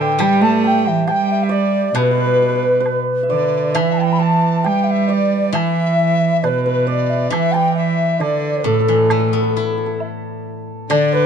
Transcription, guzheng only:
Already playing: A2
0.19 G3
1.95 B2
3.75 E3
5.53 E3
7.30 E3
8.64 A2
8.88 E3
9.11 A3
9.33 B3
9.57 E4
10.90 D3

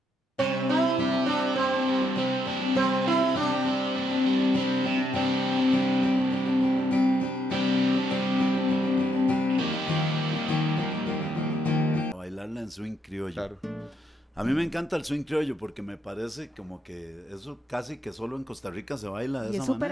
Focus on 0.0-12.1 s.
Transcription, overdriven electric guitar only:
0.40 C3
0.70 C4
1.00 G4
1.29 C4
1.59 D4
1.89 G3
2.18 C4
2.47 D4
2.78 C3
3.06 C4
3.37 G4
3.67 C4
3.96 D4
4.26 G3
4.56 C4
4.86 C3
5.15 C3 G3 C4 D4 G4
7.51 C3 G3 C4 D4 G4
9.59 D#3 G3 A#3 D#4 G4

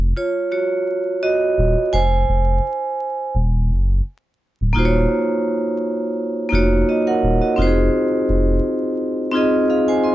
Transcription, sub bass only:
Already playing: F1
1.58 D#1
1.93 F1
2.29 F1
3.35 D#1
3.70 F#1
4.61 D1
4.76 D#1
6.52 F1
7.23 D#1
7.58 F1
8.29 F1

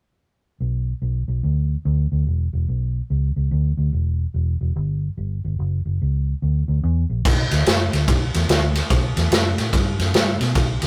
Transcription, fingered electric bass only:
0.60 B1
1.02 B1
1.28 B1
1.43 D2
1.85 D2
2.12 D2
2.27 E1
2.53 E1
2.68 B1
3.10 C#2
3.36 C#2
3.51 D2
3.77 D2
3.93 E1
4.34 E1
4.61 E1
4.76 G1
5.17 G1
5.45 G1
5.59 F#1
5.85 F#1
6.02 C#2
6.42 D2
6.68 D2
6.83 E2
7.10 A#1
7.25 B1
7.51 D2
7.67 F#2
7.93 D2
8.08 B1
8.34 E2
8.49 D2
8.90 B1
9.16 E2
9.31 F#2
9.58 A2
9.73 G2
9.99 F#2
10.14 G2
10.40 B2
10.55 B1
10.82 D2

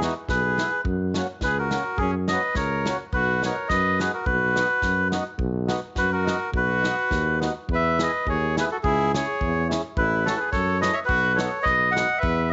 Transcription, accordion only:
0.02 B3 E4 G#4
0.58 B3 E4 G#4
1.15 A#3 C#4 F#4
1.72 A#3 C#4 F#4
2.30 A#3 C#4 F#4
2.86 A#3 C#4 F#4
3.44 B3 D#4 F#4
4.00 B3 D#4 F#4
4.55 B3 D#4 F#4
5.11 B3 D#4 F#4
5.67 B3 D#4 F#4
6.24 B3 D#4 F#4
6.82 B3 D#4 F#4
7.39 B3 D#4 F#4
7.99 B3 E4 G#4
8.57 B3 E4 G#4
9.14 C#4 E4 G#4
9.69 C#4 E4 G#4
10.26 C#4 E4 A4
10.81 C#4 E4 A4
11.37 B3 D#4 F#4
11.94 B3 D#4 F#4

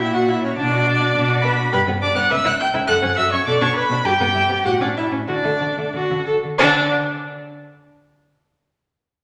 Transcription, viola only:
0.00 E4
0.15 F#4
0.30 E4
0.44 C#4
0.59 D4
1.44 B4
1.73 B4
2.03 D5
2.18 F#5
2.31 E5
2.46 F#5
2.60 G5
2.89 F#5
3.17 E5
3.32 C#5
3.47 D5
3.62 C#5
3.77 B4
4.06 G4
4.66 F#4
4.81 D4
4.98 E4
5.28 D4
6.58 D4

